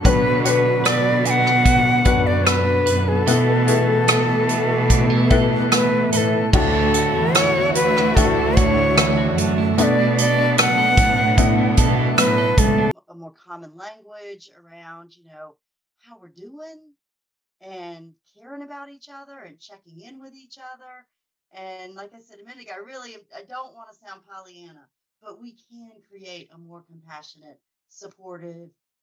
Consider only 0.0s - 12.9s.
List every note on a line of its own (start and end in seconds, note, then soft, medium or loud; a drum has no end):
0.00 3.23 D3 medium
0.00 3.22 F#3 soft
0.00 1.24 D4 soft
0.00 0.13 F#4 soft
0.04 3.25 B2 medium
0.04 0.81 B2 medium
0.04 1.21 B2 medium
0.04 1.21 F#3 soft
0.04 6.49 B3 medium
0.04 0.43 D4 medium
0.04 0.43 F#4 medium
0.04 0.83 B4 medium
0.04 0.43 B4 medium
0.04 0.10 C#5 medium
0.04 kick medium
0.04 closed hi-hat medium
0.09 0.42 B4 medium
0.44 1.97 D4 medium
0.44 1.63 F#4 soft
0.44 1.97 F#4 soft
0.44 1.98 B4 medium
0.44 0.50 C#5 medium
0.44 closed hi-hat medium
0.49 0.87 B4 medium
0.84 2.02 B2 medium
0.84 2.04 B4 medium
0.84 1.27 D5 medium
0.84 cross-stick loud
0.84 closed hi-hat medium
1.24 2.44 D4 soft
1.24 1.31 G#5 medium
1.24 closed hi-hat medium
1.30 2.28 F#5 loud
1.46 cross-stick soft
1.65 3.35 F#4 medium
1.65 kick medium
1.65 closed hi-hat medium
2.05 2.83 F#2 medium
2.05 3.21 D4 medium
2.05 3.21 F#4 medium
2.05 2.86 B4 medium
2.05 3.21 B4 medium
2.05 kick medium
2.05 closed hi-hat medium
2.27 2.48 D5 medium
2.45 3.35 D4 medium
2.45 3.10 B4 medium
2.45 cross-stick medium
2.45 closed hi-hat medium
2.86 3.24 F#2 medium
2.86 3.27 B4 medium
2.86 closed hi-hat medium
3.08 5.42 A4 medium
3.26 6.53 B2 medium
3.26 4.04 B2 medium
3.26 4.45 B2 soft
3.26 6.50 E3 medium
3.26 6.50 A3 medium
3.26 4.45 B3 medium
3.26 3.66 E4 medium
3.26 4.07 A4 medium
3.26 3.66 A4 medium
3.26 3.66 B4 medium
3.26 closed hi-hat medium
3.67 4.89 E4 medium
3.67 5.22 E4 medium
3.67 3.74 G#4 soft
3.67 5.23 B4 medium
3.67 closed hi-hat medium
3.74 5.26 A4 soft
4.08 6.09 B2 medium
4.08 5.30 A4 medium
4.08 cross-stick loud
4.08 closed hi-hat medium
4.49 5.71 A3 soft
4.49 closed hi-hat medium
4.89 5.10 D4 medium
4.89 kick medium
4.89 closed hi-hat medium
5.10 6.61 E4 soft
5.30 6.47 E4 medium
5.30 6.12 A4 soft
5.30 6.48 A4 medium
5.30 6.48 B4 medium
5.30 kick medium
5.30 closed hi-hat medium
5.72 7.75 A3 soft
5.72 6.10 B4 medium
5.72 cross-stick medium
5.72 closed hi-hat medium
6.12 6.51 A2 medium
6.12 6.93 A4 medium
6.12 6.18 B4 medium
6.12 closed hi-hat medium
6.17 6.50 A4 medium
6.53 7.10 D2 medium
6.53 7.72 A2 soft
6.53 8.16 D3 medium
6.53 12.91 A3 medium
6.53 12.91 D4 medium
6.53 8.08 D4 medium
6.53 9.75 E4 medium
6.53 8.09 E4 medium
6.53 9.74 F#4 medium
6.53 8.09 F#4 medium
6.53 7.36 A4 medium
6.53 kick loud
6.53 crash medium
6.74 7.13 E4 medium
6.94 7.55 F#4 medium
6.94 closed hi-hat medium
7.14 7.72 E2 medium
7.14 7.95 E4 medium
7.34 8.96 E3 medium
7.34 7.74 C#5 medium
7.34 cross-stick loud
7.34 closed hi-hat medium
7.55 8.56 F#4 medium
7.74 8.13 D2 medium
7.74 9.37 A3 soft
7.74 8.17 B4 medium
7.74 closed hi-hat medium
7.96 8.35 E4 medium
7.96 cross-stick soft
8.15 9.38 D2 medium
8.15 9.78 D3 medium
8.15 9.70 D4 medium
8.15 9.70 E4 medium
8.15 9.70 F#4 medium
8.15 8.58 A4 medium
8.15 kick medium
8.15 closed hi-hat medium
8.37 8.76 E4 soft
8.57 9.17 F#4 medium
8.57 9.38 C#5 medium
8.57 kick medium
8.57 closed hi-hat medium
8.77 9.57 E4 medium
8.97 9.86 E3 medium
8.97 cross-stick medium
8.97 closed hi-hat medium
9.17 10.18 F#4 medium
9.38 9.76 F#2 medium
9.38 10.98 A3 medium
9.38 closed hi-hat medium
9.58 9.86 E4 medium
9.78 11.37 B2 medium
9.78 10.94 B2 medium
9.78 11.30 B3 medium
9.78 12.91 B3 medium
9.78 11.30 D4 medium
9.78 11.30 A4 medium
9.78 9.84 E5 medium
9.78 closed hi-hat medium
9.83 10.16 D5 medium
9.99 10.37 D4 medium
10.18 10.77 A4 medium
10.18 10.56 D5 medium
10.18 closed hi-hat medium
10.38 11.17 D4 medium
10.58 12.18 F#3 medium
10.58 11.75 F#5 loud
10.58 cross-stick loud
10.58 closed hi-hat medium
10.78 11.77 A4 medium
10.97 11.73 A2 medium
10.97 12.57 A3 medium
10.97 kick medium
10.97 closed hi-hat medium
11.18 11.57 D4 medium
11.37 12.91 B2 medium
11.37 12.90 B3 medium
11.37 12.90 D4 medium
11.37 12.90 E4 medium
11.37 kick medium
11.37 closed hi-hat medium
11.58 11.96 D4 soft
11.77 12.15 B2 medium
11.77 12.37 A4 medium
11.77 kick medium
11.77 closed hi-hat medium
11.98 12.77 D4 soft
12.18 12.55 A2 medium
12.18 12.91 F#3 medium
12.18 12.60 B4 medium
12.18 cross-stick medium
12.18 closed hi-hat medium
12.38 12.91 A4 medium
12.58 12.91 C#2 medium
12.58 12.91 A3 medium
12.58 12.91 A4 medium
12.58 kick medium
12.58 closed hi-hat medium
12.78 12.91 D4 medium